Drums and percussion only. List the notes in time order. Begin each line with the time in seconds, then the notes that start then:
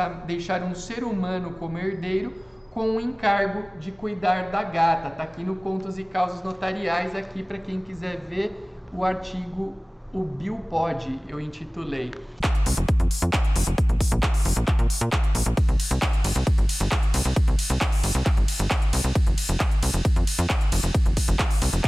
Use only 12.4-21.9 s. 12.44 kick, clap, closed hi-hat
12.55 closed hi-hat
12.66 open hi-hat
12.77 closed hi-hat
12.88 kick, closed hi-hat
13.00 closed hi-hat
13.11 open hi-hat
13.22 closed hi-hat
13.33 kick, clap, closed hi-hat
13.44 closed hi-hat
13.56 open hi-hat
13.67 closed hi-hat
13.78 kick, closed hi-hat
13.89 closed hi-hat
14.01 kick, open hi-hat
14.12 closed hi-hat
14.23 kick, clap, closed hi-hat
14.34 open hi-hat
14.45 open hi-hat
14.56 closed hi-hat
14.68 kick, clap, closed hi-hat
14.79 closed hi-hat
14.90 open hi-hat
15.01 closed hi-hat
15.12 kick, clap, closed hi-hat
15.24 closed hi-hat
15.35 open hi-hat
15.46 closed hi-hat
15.57 kick, closed hi-hat, ride
15.69 closed hi-hat
15.80 open hi-hat, ride
15.91 closed hi-hat
16.02 kick, clap, closed hi-hat, ride
16.13 closed hi-hat
16.24 open hi-hat, ride
16.36 closed hi-hat
16.47 kick, closed hi-hat, ride
16.58 closed hi-hat
16.69 open hi-hat, ride
16.80 closed hi-hat
16.92 kick, clap, closed hi-hat, ride
17.03 closed hi-hat
17.14 open hi-hat, ride
17.25 closed hi-hat
17.36 kick, closed hi-hat, ride
17.48 closed hi-hat
17.59 open hi-hat, ride
17.70 closed hi-hat
17.81 kick, clap, closed hi-hat
17.92 open hi-hat
18.04 open hi-hat, ride
18.15 closed hi-hat
18.26 kick, clap, closed hi-hat, ride
18.37 closed hi-hat
18.48 open hi-hat, ride
18.59 closed hi-hat
18.71 kick, clap, closed hi-hat, ride
18.82 closed hi-hat
18.93 open hi-hat, ride
19.04 closed hi-hat
19.15 kick, closed hi-hat, ride
19.27 closed hi-hat
19.38 open hi-hat, ride
19.49 closed hi-hat
19.60 kick, clap, closed hi-hat, ride
19.71 closed hi-hat
19.83 open hi-hat, ride
19.94 closed hi-hat
20.05 kick, closed hi-hat, ride
20.16 closed hi-hat
20.27 open hi-hat, ride
20.39 closed hi-hat
20.50 kick, clap, closed hi-hat, ride
20.61 closed hi-hat
20.72 open hi-hat, ride
20.83 closed hi-hat
20.94 kick, closed hi-hat, ride
21.06 closed hi-hat
21.17 kick, open hi-hat, ride
21.28 closed hi-hat
21.39 kick, clap, closed hi-hat, ride
21.50 open hi-hat
21.62 open hi-hat, ride
21.73 closed hi-hat
21.84 kick, clap, closed hi-hat, ride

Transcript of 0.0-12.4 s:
deixar um ser humano como herdeiro com o encargo de cuidar da gata. Está aqui no Contos e Causas Notariais, aqui para quem quiser ver o artigo O Bill Pode, eu intitulei.